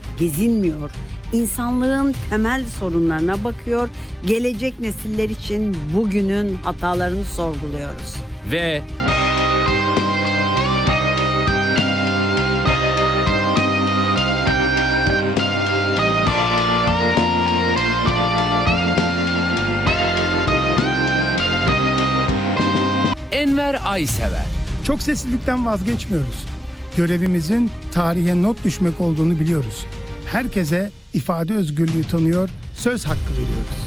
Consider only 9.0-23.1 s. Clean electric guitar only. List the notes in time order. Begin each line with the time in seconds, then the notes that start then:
9.05 C3 G3 C4 D#4 G4
10.86 C3 G3 C4 D#4 G4
12.66 C3 G3 C4 D#4 G4
14.46 C3 G3 C4 D#4 G4
16.25 A#2 F3 A3 D4 F4
18.05 A#2 F3 A3 D4
18.09 F4
19.85 F2 C3 D#3 A3 D#4 F4
21.67 C3 D#3 A#3 C4 G4